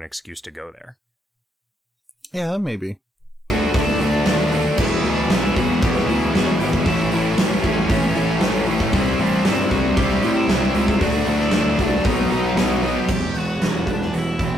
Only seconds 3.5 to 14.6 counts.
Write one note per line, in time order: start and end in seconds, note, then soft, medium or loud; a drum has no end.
3.50 3.69 D2 loud
3.50 3.72 D3 medium
3.50 3.74 D3 loud
3.50 3.73 A3 loud
3.50 3.75 A3 loud
3.50 3.74 D4 loud
3.50 3.75 D4 loud
3.50 3.72 F#4 medium
3.50 3.76 F#4 loud
3.50 3.72 F#5 loud
3.74 3.95 D2 loud
3.74 3.99 D3 medium
3.74 4.00 A3 medium
3.74 4.00 D4 loud
3.74 4.00 E4 medium
3.74 4.00 F#4 loud
3.74 kick loud
3.74 open hi-hat medium
3.79 4.04 E5 medium
3.87 snare soft
4.00 4.21 D2 medium
4.00 4.25 D3 medium
4.00 4.26 A3 medium
4.00 4.27 D4 loud
4.00 4.27 F#4 loud
4.00 open hi-hat medium
4.05 4.52 D4 medium
4.05 4.52 D5 medium
4.25 4.66 D#2 loud
4.25 4.51 D3 medium
4.25 4.52 A3 medium
4.25 4.52 D4 loud
4.25 4.52 F#4 medium
4.25 snare loud
4.25 open hi-hat loud
4.52 4.77 D3 medium
4.52 4.77 A3 medium
4.52 4.78 D4 medium
4.52 4.78 F#4 loud
4.52 open hi-hat medium
4.78 4.98 E1 loud
4.78 5.04 E2 loud
4.78 5.05 B2 loud
4.78 5.04 E3 medium
4.78 5.04 G3 loud
4.78 5.05 B3 loud
4.78 5.05 E4 loud
4.78 5.04 E4 medium
4.78 kick loud
4.78 crash loud
4.85 5.09 E5 loud
5.02 5.23 D2 medium
5.02 5.31 E2 medium
5.02 5.31 B2 loud
5.02 5.30 E3 medium
5.02 5.31 G3 medium
5.02 5.32 B3 medium
5.02 5.30 D4 medium
5.02 5.32 E4 loud
5.02 open hi-hat medium
5.08 5.33 D5 medium
5.28 5.49 B1 loud
5.28 5.56 E2 medium
5.28 5.57 E3 medium
5.28 5.56 G3 medium
5.28 5.58 B3 medium
5.28 5.55 E4 medium
5.28 5.56 E5 medium
5.28 snare loud
5.28 open hi-hat medium
5.32 5.56 B2 medium
5.32 5.58 E4 medium
5.55 5.77 E1 loud
5.55 5.83 E2 medium
5.55 5.83 B2 loud
5.55 5.81 E3 loud
5.55 5.81 G3 loud
5.55 5.81 B3 loud
5.55 5.83 E4 loud
5.55 5.80 F#4 medium
5.55 5.83 F#5 loud
5.55 kick medium
5.55 open hi-hat medium
5.82 6.02 E1 medium
5.82 6.08 E2 medium
5.82 6.08 B2 medium
5.82 6.07 E3 medium
5.82 6.07 G3 medium
5.82 6.08 B3 medium
5.82 6.09 E4 medium
5.82 6.07 G4 medium
5.82 6.06 G5 loud
5.82 kick loud
5.82 open hi-hat medium
5.97 snare soft
6.06 6.28 D2 medium
6.06 6.34 E2 medium
6.06 6.35 B2 loud
6.06 6.33 E3 medium
6.06 6.33 G3 loud
6.06 6.34 B3 loud
6.06 6.32 E4 medium
6.06 6.35 E4 loud
6.06 6.34 E5 medium
6.06 open hi-hat medium
6.33 6.54 E1 loud
6.33 6.60 E2 medium
6.33 6.61 B2 loud
6.33 6.59 E3 medium
6.33 6.59 G3 medium
6.33 6.59 B3 loud
6.33 6.61 E4 loud
6.33 6.58 F#4 medium
6.33 6.59 F#5 loud
6.33 snare loud
6.33 open hi-hat medium
6.59 6.80 G#1 loud
6.59 6.85 E2 medium
6.59 6.86 B2 medium
6.59 6.86 E3 medium
6.59 6.85 G3 medium
6.59 6.85 B3 medium
6.59 6.87 E4 medium
6.59 6.67 G4 medium
6.59 6.66 G5 medium
6.59 open hi-hat medium
6.73 kick medium
6.85 7.06 A1 loud
6.85 7.10 A2 loud
6.85 7.11 E3 loud
6.85 7.11 A3 medium
6.85 7.11 C#4 loud
6.85 7.34 E4 medium
6.85 7.13 E4 loud
6.85 7.34 E5 medium
6.85 kick loud
6.85 open hi-hat medium
7.11 7.33 A1 loud
7.11 7.35 A2 medium
7.11 7.37 E3 medium
7.11 7.38 A3 medium
7.11 7.37 C#4 medium
7.11 7.38 E4 medium
7.11 open hi-hat medium
7.37 7.58 A1 loud
7.37 7.62 A2 medium
7.37 7.63 E3 medium
7.37 7.64 A3 medium
7.37 7.64 C#4 medium
7.37 7.64 E4 medium
7.37 snare loud
7.37 open hi-hat loud
7.63 7.84 A1 loud
7.63 7.87 A2 loud
7.63 7.89 E3 loud
7.63 7.89 A3 loud
7.63 7.89 C#4 loud
7.63 7.88 C#4 medium
7.63 7.90 E4 loud
7.63 7.87 C#5 loud
7.63 kick medium
7.63 open hi-hat medium
7.88 8.09 A1 loud
7.88 8.14 A2 medium
7.88 8.16 E3 loud
7.88 8.17 A3 medium
7.88 8.38 C#4 medium
7.88 8.16 C#4 medium
7.88 8.17 E4 medium
7.88 8.37 C#5 loud
7.88 kick loud
7.88 open hi-hat medium
8.15 8.36 A1 medium
8.15 8.40 A2 medium
8.15 8.41 E3 loud
8.15 8.43 A3 loud
8.15 8.42 C#4 loud
8.15 8.43 E4 loud
8.15 open hi-hat medium
8.40 8.81 A1 medium
8.40 8.66 A2 medium
8.40 8.67 E3 medium
8.40 8.68 A3 medium
8.40 8.68 C#4 loud
8.40 8.69 E4 medium
8.40 snare loud
8.40 open hi-hat medium
8.66 8.92 A2 medium
8.66 8.93 E3 medium
8.66 8.94 A3 medium
8.66 8.93 C#4 medium
8.66 8.94 E4 medium
8.66 open hi-hat medium
8.80 kick medium
8.92 9.13 C2 loud
8.92 9.18 C3 loud
8.92 9.19 G3 loud
8.92 9.19 C4 loud
8.92 9.20 E4 loud
8.92 9.19 E4 medium
8.92 kick loud
8.92 open hi-hat medium
8.98 9.23 E5 loud
9.19 9.40 A1 loud
9.19 9.44 C3 medium
9.19 9.44 G3 medium
9.19 9.45 C4 loud
9.19 9.45 D4 medium
9.19 9.46 E4 loud
9.19 9.47 D5 medium
9.19 open hi-hat medium
9.45 9.65 G1 medium
9.45 9.70 C3 medium
9.45 9.71 G3 medium
9.45 9.72 C4 loud
9.45 9.70 E4 medium
9.45 9.72 E4 medium
9.45 9.71 E5 loud
9.45 snare loud
9.45 open hi-hat medium
9.70 9.91 C2 loud
9.70 9.96 C3 medium
9.70 9.96 G3 loud
9.70 9.97 C4 loud
9.70 9.98 E4 loud
9.70 9.95 F#4 medium
9.70 9.96 F#5 loud
9.70 kick medium
9.70 open hi-hat medium
9.96 10.17 C2 loud
9.96 10.21 C3 medium
9.96 10.22 G3 medium
9.96 10.22 C4 medium
9.96 10.23 E4 medium
9.96 10.33 G4 medium
9.96 10.36 G5 loud
9.96 kick loud
9.96 open hi-hat medium
10.09 snare soft
10.22 10.43 A2 medium
10.22 10.48 C3 loud
10.22 10.49 G3 loud
10.22 10.49 C4 loud
10.22 10.50 E4 loud
10.22 open hi-hat medium
10.36 10.85 E4 medium
10.36 10.88 E5 loud
10.48 10.68 C2 loud
10.48 10.74 C3 medium
10.48 10.75 G3 loud
10.48 10.75 C4 loud
10.48 10.76 E4 loud
10.48 snare loud
10.48 open hi-hat medium
10.73 10.94 C#2 medium
10.73 11.00 C3 medium
10.73 11.00 G3 medium
10.73 11.00 C4 medium
10.73 open hi-hat medium
10.78 11.01 E4 loud
10.88 11.01 E4 medium
10.88 11.01 E5 medium
10.88 kick medium
11.00 11.21 D2 loud
11.00 11.26 D3 loud
11.00 11.26 F#3 loud
11.00 11.27 A3 medium
11.00 11.27 D4 loud
11.00 11.38 F#4 medium
11.00 11.38 F#5 loud
11.00 kick loud
11.00 open hi-hat medium
11.26 11.47 D2 medium
11.26 11.52 D3 medium
11.26 11.52 F#3 medium
11.26 11.53 A3 medium
11.26 11.54 D4 medium
11.26 open hi-hat medium
11.39 11.76 E4 medium
11.39 11.76 E5 medium
11.39 snare soft
11.51 11.73 D2 loud
11.51 11.77 D3 medium
11.51 11.78 F#3 medium
11.51 11.79 A3 medium
11.51 snare loud
11.51 open hi-hat medium
11.55 11.79 D4 medium
11.78 11.99 C2 loud
11.78 12.03 D3 medium
11.78 12.04 F#3 loud
11.78 12.04 A3 loud
11.78 12.03 D4 medium
11.78 12.04 D4 loud
11.78 12.03 D5 medium
11.78 kick medium
11.78 open hi-hat medium
12.04 12.25 B1 loud
12.04 12.28 B2 loud
12.04 12.30 F#3 loud
12.04 12.29 B3 medium
12.04 12.58 D#4 medium
12.04 12.30 D#4 loud
12.04 12.58 D#5 medium
12.04 kick loud
12.04 open hi-hat medium
12.30 12.50 B1 medium
12.30 12.54 B2 medium
12.30 12.56 F#3 loud
12.30 12.56 B3 loud
12.30 12.56 D#4 loud
12.30 open hi-hat medium
12.55 12.96 B1 medium
12.55 12.81 B2 medium
12.55 12.82 F#3 medium
12.55 12.82 B3 medium
12.55 12.82 D#4 medium
12.55 12.95 D#4 medium
12.55 snare loud
12.55 open hi-hat medium
12.59 12.95 D#5 medium
12.82 13.07 B2 medium
12.82 13.08 F#3 medium
12.82 13.08 B3 medium
12.82 13.08 D#4 loud
12.82 open hi-hat medium
12.96 13.32 G4 medium
12.96 13.37 G5 loud
13.09 13.32 E1 medium
13.09 14.40 E2 medium
13.09 kick loud
13.09 crash loud
13.34 13.58 E1 medium
13.34 13.86 B3 medium
13.34 13.61 F#4 medium
13.34 open hi-hat medium
13.39 13.63 F#5 medium
13.61 13.84 E1 medium
13.61 14.57 G3 medium
13.61 13.87 F#4 medium
13.61 13.90 F#5 medium
13.61 snare loud
13.61 open hi-hat medium
13.87 14.10 E1 medium
13.87 14.57 B3 medium
13.87 kick medium
13.87 open hi-hat soft
13.91 14.14 D4 medium
13.91 14.14 D5 medium
14.02 snare soft
14.13 14.36 E1 medium
14.13 14.57 F#4 medium
14.13 open hi-hat medium
14.18 14.40 E4 medium
14.18 14.42 E5 medium
14.39 14.57 E1 medium
14.39 14.57 E4 medium
14.39 kick medium
14.39 open hi-hat medium
14.43 14.57 C4 medium
14.43 14.57 C5 medium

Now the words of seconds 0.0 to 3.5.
excuse to go there. Yeah, maybe.